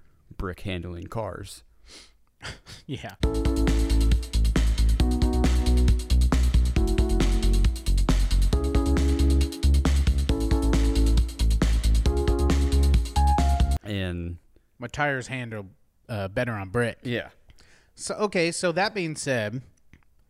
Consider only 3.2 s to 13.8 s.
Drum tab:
HH |xxxx-xxxxxxx-xxx|xxxx-xxxxxxx-xxx|xxxx-xxxxxxx-xxx|xxxx-xxxxxxx-xxx|
SD |----o-------o---|----o-------o---|----o-------o---|----o-------o---|
BD |o-o-----o-------|o-o-----o-----o-|o-o-----o-------|o-o-----------o-|

HH |xxxx-xxxxxxx-xxx|xxxx-xxxxxxx-xxx|
SD |----o-------o---|----o-------o---|
BD |o-o-----o-------|o-o-----o-----o-|